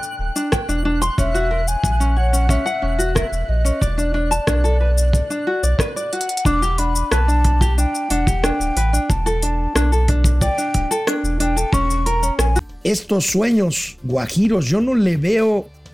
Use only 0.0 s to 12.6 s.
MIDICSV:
0, 0, Header, 1, 6, 480
1, 0, Start_track
1, 0, Key_signature, 1, "minor"
1, 0, Tempo, 659341
1, 858, Time_signature, 4, 2, 24, 8
1, 9168, End_track
2, 0, Start_track
2, 0, Title_t, "Synth texture"
2, 0, Program_c, 0, 99
2, 0, Note_on_c, 0, 90, 86
2, 4711, Note_off_c, 0, 90, 0
2, 9168, End_track
3, 0, Start_track
3, 0, Title_t, "Flute"
3, 0, Program_c, 1, 73
3, 0, Note_on_c, 1, 79, 117
3, 351, Note_off_c, 1, 79, 0
3, 864, Note_on_c, 1, 76, 100
3, 1222, Note_on_c, 1, 80, 104
3, 1233, Note_off_c, 1, 76, 0
3, 1582, Note_on_c, 1, 78, 97
3, 1593, Note_off_c, 1, 80, 0
3, 1821, Note_on_c, 1, 76, 97
3, 1832, Note_off_c, 1, 78, 0
3, 2297, Note_off_c, 1, 76, 0
3, 2302, Note_on_c, 1, 76, 91
3, 2541, Note_on_c, 1, 75, 87
3, 2552, Note_off_c, 1, 76, 0
3, 2781, Note_on_c, 1, 74, 92
3, 2792, Note_off_c, 1, 75, 0
3, 4279, Note_off_c, 1, 74, 0
3, 4456, Note_on_c, 1, 78, 91
3, 4700, Note_on_c, 1, 86, 113
3, 4711, Note_off_c, 1, 78, 0
3, 4940, Note_on_c, 1, 83, 97
3, 4951, Note_off_c, 1, 86, 0
3, 5180, Note_on_c, 1, 81, 101
3, 5191, Note_off_c, 1, 83, 0
3, 5656, Note_off_c, 1, 81, 0
3, 5660, Note_on_c, 1, 79, 97
3, 5899, Note_on_c, 1, 78, 93
3, 5910, Note_off_c, 1, 79, 0
3, 6140, Note_on_c, 1, 79, 87
3, 6151, Note_off_c, 1, 78, 0
3, 6621, Note_on_c, 1, 81, 84
3, 6632, Note_off_c, 1, 79, 0
3, 7340, Note_off_c, 1, 81, 0
3, 7580, Note_on_c, 1, 79, 113
3, 8030, Note_off_c, 1, 79, 0
3, 8306, Note_on_c, 1, 79, 95
3, 8540, Note_on_c, 1, 85, 110
3, 8551, Note_off_c, 1, 79, 0
3, 8781, Note_on_c, 1, 82, 106
3, 8792, Note_off_c, 1, 85, 0
3, 9010, Note_off_c, 1, 82, 0
3, 9014, Note_on_c, 1, 80, 103
3, 9168, Note_off_c, 1, 80, 0
3, 9168, End_track
4, 0, Start_track
4, 0, Title_t, "Ukulele"
4, 0, Program_c, 2, 24
4, 259, Note_on_c, 2, 62, 70
4, 367, Note_off_c, 2, 62, 0
4, 379, Note_on_c, 2, 79, 76
4, 487, Note_off_c, 2, 79, 0
4, 499, Note_on_c, 2, 62, 78
4, 607, Note_off_c, 2, 62, 0
4, 619, Note_on_c, 2, 62, 93
4, 727, Note_off_c, 2, 62, 0
4, 739, Note_on_c, 2, 84, 100
4, 847, Note_off_c, 2, 84, 0
4, 860, Note_on_c, 2, 61, 86
4, 967, Note_off_c, 2, 61, 0
4, 978, Note_on_c, 2, 66, 97
4, 1086, Note_off_c, 2, 66, 0
4, 1097, Note_on_c, 2, 70, 67
4, 1166, Note_off_c, 2, 70, 0
4, 1457, Note_on_c, 2, 61, 66
4, 1566, Note_off_c, 2, 61, 0
4, 1576, Note_on_c, 2, 73, 65
4, 1685, Note_off_c, 2, 73, 0
4, 1696, Note_on_c, 2, 61, 76
4, 1805, Note_off_c, 2, 61, 0
4, 1814, Note_on_c, 2, 61, 104
4, 1924, Note_off_c, 2, 61, 0
4, 1934, Note_on_c, 2, 78, 96
4, 2044, Note_off_c, 2, 78, 0
4, 2053, Note_on_c, 2, 61, 70
4, 2164, Note_off_c, 2, 61, 0
4, 2173, Note_on_c, 2, 66, 86
4, 2284, Note_off_c, 2, 66, 0
4, 2293, Note_on_c, 2, 70, 79
4, 2364, Note_off_c, 2, 70, 0
4, 2654, Note_on_c, 2, 61, 82
4, 2764, Note_off_c, 2, 61, 0
4, 2775, Note_on_c, 2, 74, 84
4, 2885, Note_off_c, 2, 74, 0
4, 2894, Note_on_c, 2, 62, 74
4, 3005, Note_off_c, 2, 62, 0
4, 3014, Note_on_c, 2, 62, 91
4, 3124, Note_off_c, 2, 62, 0
4, 3136, Note_on_c, 2, 81, 91
4, 3245, Note_off_c, 2, 81, 0
4, 3257, Note_on_c, 2, 62, 83
4, 3366, Note_off_c, 2, 62, 0
4, 3377, Note_on_c, 2, 69, 96
4, 3486, Note_off_c, 2, 69, 0
4, 3498, Note_on_c, 2, 71, 63
4, 3567, Note_off_c, 2, 71, 0
4, 3860, Note_on_c, 2, 62, 70
4, 3967, Note_off_c, 2, 62, 0
4, 3981, Note_on_c, 2, 66, 89
4, 4088, Note_off_c, 2, 66, 0
4, 4101, Note_on_c, 2, 74, 71
4, 4208, Note_off_c, 2, 74, 0
4, 4221, Note_on_c, 2, 71, 74
4, 4328, Note_off_c, 2, 71, 0
4, 4340, Note_on_c, 2, 74, 73
4, 4448, Note_off_c, 2, 74, 0
4, 4461, Note_on_c, 2, 66, 75
4, 4568, Note_off_c, 2, 66, 0
4, 4700, Note_on_c, 2, 62, 99
4, 4808, Note_off_c, 2, 62, 0
4, 4821, Note_on_c, 2, 67, 76
4, 4934, Note_off_c, 2, 67, 0
4, 4940, Note_on_c, 2, 62, 73
4, 5167, Note_off_c, 2, 62, 0
4, 5181, Note_on_c, 2, 71, 80
4, 5288, Note_off_c, 2, 71, 0
4, 5300, Note_on_c, 2, 62, 71
4, 5527, Note_off_c, 2, 62, 0
4, 5541, Note_on_c, 2, 67, 94
4, 5648, Note_off_c, 2, 67, 0
4, 5661, Note_on_c, 2, 62, 77
4, 5888, Note_off_c, 2, 62, 0
4, 5901, Note_on_c, 2, 62, 96
4, 6008, Note_off_c, 2, 62, 0
4, 6021, Note_on_c, 2, 67, 65
4, 6134, Note_off_c, 2, 67, 0
4, 6141, Note_on_c, 2, 62, 83
4, 6368, Note_off_c, 2, 62, 0
4, 6383, Note_on_c, 2, 71, 69
4, 6489, Note_off_c, 2, 71, 0
4, 6501, Note_on_c, 2, 62, 84
4, 6620, Note_off_c, 2, 62, 0
4, 6742, Note_on_c, 2, 69, 102
4, 6848, Note_off_c, 2, 69, 0
4, 6862, Note_on_c, 2, 62, 73
4, 7089, Note_off_c, 2, 62, 0
4, 7102, Note_on_c, 2, 62, 91
4, 7208, Note_off_c, 2, 62, 0
4, 7222, Note_on_c, 2, 69, 68
4, 7335, Note_off_c, 2, 69, 0
4, 7344, Note_on_c, 2, 62, 72
4, 7569, Note_off_c, 2, 62, 0
4, 7583, Note_on_c, 2, 74, 83
4, 7689, Note_off_c, 2, 74, 0
4, 7702, Note_on_c, 2, 62, 80
4, 7928, Note_off_c, 2, 62, 0
4, 7941, Note_on_c, 2, 69, 95
4, 8048, Note_off_c, 2, 69, 0
4, 8061, Note_on_c, 2, 62, 80
4, 8288, Note_off_c, 2, 62, 0
4, 8299, Note_on_c, 2, 62, 97
4, 8407, Note_off_c, 2, 62, 0
4, 8418, Note_on_c, 2, 69, 78
4, 8532, Note_off_c, 2, 69, 0
4, 8540, Note_on_c, 2, 61, 84
4, 8768, Note_off_c, 2, 61, 0
4, 8781, Note_on_c, 2, 70, 75
4, 8888, Note_off_c, 2, 70, 0
4, 8900, Note_on_c, 2, 61, 66
4, 9127, Note_off_c, 2, 61, 0
4, 9142, Note_on_c, 2, 66, 91
4, 9168, Note_off_c, 2, 66, 0
4, 9168, End_track
5, 0, Start_track
5, 0, Title_t, "Sub bass"
5, 0, Program_c, 3, 38
5, 139, Note_on_c, 3, 26, 79
5, 221, Note_off_c, 3, 26, 0
5, 499, Note_on_c, 3, 28, 90
5, 799, Note_off_c, 3, 28, 0
5, 860, Note_on_c, 3, 28, 107
5, 1279, Note_off_c, 3, 28, 0
5, 1336, Note_on_c, 3, 34, 79
5, 1878, Note_off_c, 3, 34, 0
5, 2059, Note_on_c, 3, 28, 101
5, 2359, Note_off_c, 3, 28, 0
5, 2417, Note_on_c, 3, 28, 82
5, 2501, Note_off_c, 3, 28, 0
5, 2539, Note_on_c, 3, 34, 86
5, 2704, Note_off_c, 3, 34, 0
5, 2779, Note_on_c, 3, 28, 98
5, 3199, Note_off_c, 3, 28, 0
5, 3258, Note_on_c, 3, 35, 82
5, 3799, Note_off_c, 3, 35, 0
5, 4100, Note_on_c, 3, 35, 77
5, 4182, Note_off_c, 3, 35, 0
5, 4698, Note_on_c, 3, 28, 105
5, 5118, Note_off_c, 3, 28, 0
5, 5181, Note_on_c, 3, 35, 82
5, 5720, Note_off_c, 3, 35, 0
5, 5899, Note_on_c, 3, 28, 103
5, 6199, Note_off_c, 3, 28, 0
5, 6260, Note_on_c, 3, 26, 92
5, 6342, Note_off_c, 3, 26, 0
5, 6379, Note_on_c, 3, 33, 89
5, 6544, Note_off_c, 3, 33, 0
5, 6623, Note_on_c, 3, 28, 93
5, 7041, Note_off_c, 3, 28, 0
5, 7100, Note_on_c, 3, 35, 80
5, 7639, Note_off_c, 3, 35, 0
5, 7823, Note_on_c, 3, 26, 77
5, 7903, Note_off_c, 3, 26, 0
5, 8179, Note_on_c, 3, 28, 92
5, 8479, Note_off_c, 3, 28, 0
5, 8537, Note_on_c, 3, 28, 104
5, 8958, Note_off_c, 3, 28, 0
5, 9017, Note_on_c, 3, 34, 82
5, 9168, Note_off_c, 3, 34, 0
5, 9168, End_track
6, 0, Start_track
6, 0, Title_t, "Drums"
6, 22, Note_on_c, 9, 82, 30
6, 95, Note_off_c, 9, 82, 0
6, 263, Note_on_c, 9, 82, 57
6, 336, Note_off_c, 9, 82, 0
6, 379, Note_on_c, 9, 37, 97
6, 384, Note_on_c, 9, 36, 97
6, 384, Note_on_c, 9, 82, 55
6, 452, Note_off_c, 9, 37, 0
6, 457, Note_off_c, 9, 36, 0
6, 457, Note_off_c, 9, 82, 0
6, 503, Note_on_c, 9, 82, 30
6, 576, Note_off_c, 9, 82, 0
6, 743, Note_on_c, 9, 82, 61
6, 816, Note_off_c, 9, 82, 0
6, 860, Note_on_c, 9, 36, 94
6, 863, Note_on_c, 9, 82, 50
6, 933, Note_off_c, 9, 36, 0
6, 936, Note_off_c, 9, 82, 0
6, 983, Note_on_c, 9, 82, 29
6, 1056, Note_off_c, 9, 82, 0
6, 1222, Note_on_c, 9, 82, 60
6, 1295, Note_off_c, 9, 82, 0
6, 1336, Note_on_c, 9, 36, 88
6, 1344, Note_on_c, 9, 82, 51
6, 1409, Note_off_c, 9, 36, 0
6, 1416, Note_off_c, 9, 82, 0
6, 1463, Note_on_c, 9, 82, 30
6, 1536, Note_off_c, 9, 82, 0
6, 1703, Note_on_c, 9, 82, 60
6, 1776, Note_off_c, 9, 82, 0
6, 1813, Note_on_c, 9, 36, 93
6, 1822, Note_on_c, 9, 82, 54
6, 1886, Note_off_c, 9, 36, 0
6, 1895, Note_off_c, 9, 82, 0
6, 1943, Note_on_c, 9, 82, 27
6, 2016, Note_off_c, 9, 82, 0
6, 2182, Note_on_c, 9, 82, 56
6, 2255, Note_off_c, 9, 82, 0
6, 2299, Note_on_c, 9, 37, 96
6, 2301, Note_on_c, 9, 36, 92
6, 2304, Note_on_c, 9, 82, 54
6, 2372, Note_off_c, 9, 37, 0
6, 2373, Note_off_c, 9, 36, 0
6, 2377, Note_off_c, 9, 82, 0
6, 2423, Note_on_c, 9, 82, 28
6, 2496, Note_off_c, 9, 82, 0
6, 2664, Note_on_c, 9, 82, 64
6, 2736, Note_off_c, 9, 82, 0
6, 2779, Note_on_c, 9, 36, 98
6, 2784, Note_on_c, 9, 82, 49
6, 2852, Note_off_c, 9, 36, 0
6, 2856, Note_off_c, 9, 82, 0
6, 2904, Note_on_c, 9, 82, 31
6, 2976, Note_off_c, 9, 82, 0
6, 3143, Note_on_c, 9, 82, 64
6, 3216, Note_off_c, 9, 82, 0
6, 3256, Note_on_c, 9, 37, 100
6, 3258, Note_on_c, 9, 36, 92
6, 3261, Note_on_c, 9, 82, 52
6, 3329, Note_off_c, 9, 37, 0
6, 3331, Note_off_c, 9, 36, 0
6, 3334, Note_off_c, 9, 82, 0
6, 3384, Note_on_c, 9, 82, 31
6, 3457, Note_off_c, 9, 82, 0
6, 3624, Note_on_c, 9, 82, 63
6, 3697, Note_off_c, 9, 82, 0
6, 3738, Note_on_c, 9, 36, 95
6, 3744, Note_on_c, 9, 82, 52
6, 3810, Note_off_c, 9, 36, 0
6, 3817, Note_off_c, 9, 82, 0
6, 3864, Note_on_c, 9, 82, 30
6, 3937, Note_off_c, 9, 82, 0
6, 4103, Note_on_c, 9, 82, 59
6, 4176, Note_off_c, 9, 82, 0
6, 4213, Note_on_c, 9, 36, 102
6, 4220, Note_on_c, 9, 37, 97
6, 4225, Note_on_c, 9, 82, 50
6, 4286, Note_off_c, 9, 36, 0
6, 4292, Note_off_c, 9, 37, 0
6, 4297, Note_off_c, 9, 82, 0
6, 4345, Note_on_c, 9, 82, 29
6, 4418, Note_off_c, 9, 82, 0
6, 4461, Note_on_c, 9, 42, 57
6, 4519, Note_off_c, 9, 42, 0
6, 4519, Note_on_c, 9, 42, 67
6, 4580, Note_off_c, 9, 42, 0
6, 4580, Note_on_c, 9, 42, 71
6, 4640, Note_off_c, 9, 42, 0
6, 4640, Note_on_c, 9, 42, 75
6, 4697, Note_on_c, 9, 36, 112
6, 4703, Note_on_c, 9, 82, 49
6, 4712, Note_off_c, 9, 42, 0
6, 4770, Note_off_c, 9, 36, 0
6, 4776, Note_off_c, 9, 82, 0
6, 4825, Note_on_c, 9, 82, 33
6, 4897, Note_off_c, 9, 82, 0
6, 4938, Note_on_c, 9, 46, 85
6, 5011, Note_off_c, 9, 46, 0
6, 5064, Note_on_c, 9, 82, 65
6, 5137, Note_off_c, 9, 82, 0
6, 5180, Note_on_c, 9, 37, 103
6, 5185, Note_on_c, 9, 82, 54
6, 5253, Note_off_c, 9, 37, 0
6, 5258, Note_off_c, 9, 82, 0
6, 5307, Note_on_c, 9, 82, 34
6, 5380, Note_off_c, 9, 82, 0
6, 5420, Note_on_c, 9, 46, 90
6, 5421, Note_on_c, 9, 36, 62
6, 5493, Note_off_c, 9, 46, 0
6, 5494, Note_off_c, 9, 36, 0
6, 5540, Note_on_c, 9, 36, 92
6, 5547, Note_on_c, 9, 82, 61
6, 5613, Note_off_c, 9, 36, 0
6, 5620, Note_off_c, 9, 82, 0
6, 5667, Note_on_c, 9, 82, 58
6, 5740, Note_off_c, 9, 82, 0
6, 5787, Note_on_c, 9, 82, 32
6, 5860, Note_off_c, 9, 82, 0
6, 5899, Note_on_c, 9, 46, 86
6, 5972, Note_off_c, 9, 46, 0
6, 6021, Note_on_c, 9, 36, 104
6, 6026, Note_on_c, 9, 82, 60
6, 6094, Note_off_c, 9, 36, 0
6, 6098, Note_off_c, 9, 82, 0
6, 6142, Note_on_c, 9, 37, 112
6, 6147, Note_on_c, 9, 82, 58
6, 6214, Note_off_c, 9, 37, 0
6, 6220, Note_off_c, 9, 82, 0
6, 6267, Note_on_c, 9, 82, 31
6, 6340, Note_off_c, 9, 82, 0
6, 6382, Note_on_c, 9, 46, 98
6, 6455, Note_off_c, 9, 46, 0
6, 6510, Note_on_c, 9, 82, 69
6, 6583, Note_off_c, 9, 82, 0
6, 6622, Note_on_c, 9, 36, 121
6, 6627, Note_on_c, 9, 82, 51
6, 6695, Note_off_c, 9, 36, 0
6, 6700, Note_off_c, 9, 82, 0
6, 6748, Note_on_c, 9, 82, 34
6, 6820, Note_off_c, 9, 82, 0
6, 6862, Note_on_c, 9, 46, 94
6, 6934, Note_off_c, 9, 46, 0
6, 7102, Note_on_c, 9, 37, 106
6, 7107, Note_on_c, 9, 82, 68
6, 7175, Note_off_c, 9, 37, 0
6, 7180, Note_off_c, 9, 82, 0
6, 7227, Note_on_c, 9, 82, 34
6, 7299, Note_off_c, 9, 82, 0
6, 7340, Note_on_c, 9, 46, 84
6, 7342, Note_on_c, 9, 36, 67
6, 7413, Note_off_c, 9, 46, 0
6, 7415, Note_off_c, 9, 36, 0
6, 7457, Note_on_c, 9, 36, 106
6, 7463, Note_on_c, 9, 82, 70
6, 7530, Note_off_c, 9, 36, 0
6, 7536, Note_off_c, 9, 82, 0
6, 7582, Note_on_c, 9, 36, 100
6, 7584, Note_on_c, 9, 82, 56
6, 7655, Note_off_c, 9, 36, 0
6, 7657, Note_off_c, 9, 82, 0
6, 7704, Note_on_c, 9, 82, 34
6, 7777, Note_off_c, 9, 82, 0
6, 7821, Note_on_c, 9, 46, 94
6, 7823, Note_on_c, 9, 36, 63
6, 7893, Note_off_c, 9, 46, 0
6, 7896, Note_off_c, 9, 36, 0
6, 7947, Note_on_c, 9, 82, 64
6, 8020, Note_off_c, 9, 82, 0
6, 8061, Note_on_c, 9, 37, 105
6, 8066, Note_on_c, 9, 82, 56
6, 8134, Note_off_c, 9, 37, 0
6, 8139, Note_off_c, 9, 82, 0
6, 8188, Note_on_c, 9, 82, 35
6, 8261, Note_off_c, 9, 82, 0
6, 8301, Note_on_c, 9, 46, 97
6, 8374, Note_off_c, 9, 46, 0
6, 8427, Note_on_c, 9, 82, 66
6, 8499, Note_off_c, 9, 82, 0
6, 8537, Note_on_c, 9, 36, 123
6, 8546, Note_on_c, 9, 82, 50
6, 8609, Note_off_c, 9, 36, 0
6, 8619, Note_off_c, 9, 82, 0
6, 8667, Note_on_c, 9, 82, 34
6, 8740, Note_off_c, 9, 82, 0
6, 8782, Note_on_c, 9, 46, 85
6, 8855, Note_off_c, 9, 46, 0
6, 8905, Note_on_c, 9, 82, 70
6, 8977, Note_off_c, 9, 82, 0
6, 9019, Note_on_c, 9, 37, 100
6, 9024, Note_on_c, 9, 82, 55
6, 9091, Note_off_c, 9, 37, 0
6, 9096, Note_off_c, 9, 82, 0
6, 9144, Note_on_c, 9, 82, 36
6, 9168, Note_off_c, 9, 82, 0
6, 9168, End_track
0, 0, End_of_file